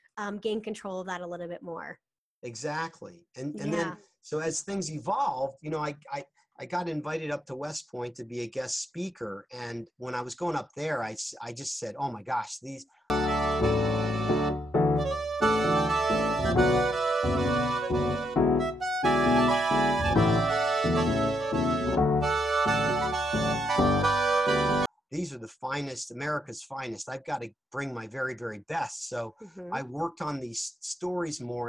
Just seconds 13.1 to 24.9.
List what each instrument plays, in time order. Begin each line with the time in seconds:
Already playing: grand piano D2 D3 F#3 A3 D4 A4, bandoneon A4 D5 F#5
13.27 bandoneon A4 E5
13.59 grand piano A1 A2 F#3 A3 D4 A4, bandoneon F#4 A4 D5
14.29 grand piano D2 D3 F#3 A3 D4 A4
14.74 grand piano D2 D3 E3 A3 D4 A4
14.97 bandoneon D5
15.04 bandoneon C#5
15.10 bandoneon D5
15.41 grand piano A1 A2 E3 A3 D4 A4, bandoneon A4 D5 F#5
15.64 grand piano D2 D3 E3 A3 D4 A4
15.76 bandoneon G5
15.88 bandoneon D5 E5 A5
16.10 grand piano A1 A2 E3 A3 D4 A4
16.38 grand piano G#1
16.44 grand piano A1, bandoneon G5
16.49 grand piano A#1
16.55 grand piano B1 B2 D3 F#3 B3 F#4, bandoneon B4 D5 F#5
16.92 bandoneon B4 E5
17.23 grand piano F#1 F#2 D3 F#3 B3 F#4
17.36 bandoneon F#4 B4 D5
17.45 grand piano B1 B2 D3 F#3 B3 F#4
17.82 bandoneon C#5
17.90 grand piano F#1 F#2 D3 F#3 B3 F#4, bandoneon F#4 B4 D5
18.36 grand piano B1 B2 D3 G#3 B3 E4
18.60 bandoneon E5
18.81 bandoneon F#5
19.03 grand piano B1 B2 D3 G#3 B3 E4, bandoneon D5 E5 G#5
19.25 grand piano B1 B2 D3 G#3 B3 E4
19.37 bandoneon A5
19.48 bandoneon D5 G#5 B5
19.71 grand piano B1 B2 D3 G#3 B3 E4
19.99 grand piano F#1
20.04 grand piano G1, bandoneon A5
20.10 grand piano G#1
20.15 grand piano A1 A2 D3 E3 A3 E4, bandoneon D5 E5 G5
20.49 bandoneon A4 D5 F#5
20.84 grand piano E1 E2 D3 E3 A3 E4
20.95 bandoneon A4 C#5 E5
21.07 grand piano A1 A2 C#3 E3 A3 E4
21.40 bandoneon D5
21.52 grand piano E1 E2 C#3 E3 A3 E4, bandoneon A4 C#5 E5
21.81 grand piano B1
21.86 grand piano C2
21.92 grand piano C#2
21.97 grand piano D2 D3 F#3 A3 F#4
22.22 bandoneon A4 D5 F#5
22.65 grand piano A1 A2 D3 F#3 A3 F#4, bandoneon D5 F#5 A5
22.88 grand piano D2 D3 F#3 A3 F#4
23.01 bandoneon B5
23.12 bandoneon F#5 A5 C#6
23.33 grand piano A1 A2 D3 F#3 A3 F#4
23.69 bandoneon D5 G5 B5
23.78 grand piano G1 G2 D3 G3 B3 G4
24.03 bandoneon B4 D5 G5
24.46 grand piano D2 D3 G3 B3 G4, bandoneon D5 G5 B5
24.68 grand piano G1 G2 D3 G3 B3 G4
24.82 bandoneon C#6